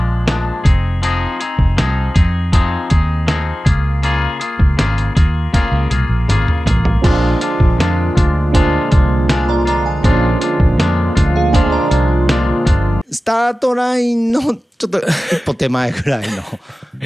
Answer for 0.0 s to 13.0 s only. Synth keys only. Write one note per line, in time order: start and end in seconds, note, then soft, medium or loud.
7.02 7.10 C4 medium
7.02 7.99 F4 medium
7.02 8.00 G#4 medium
7.02 8.00 C5 medium
7.08 8.02 D4 medium
8.52 9.49 D4 medium
8.52 9.50 F4 medium
8.52 9.50 G#4 medium
8.52 9.51 C5 medium
10.03 10.10 C#4 medium
10.03 11.00 F4 medium
10.03 11.00 G#4 medium
10.03 11.01 C5 medium
10.10 11.03 D4 medium
11.53 12.49 D4 medium
11.53 12.50 F4 medium
11.53 12.50 G#4 medium
11.53 12.51 C5 medium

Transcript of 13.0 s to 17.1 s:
スタートラインのちょっと一歩手前ぐらいの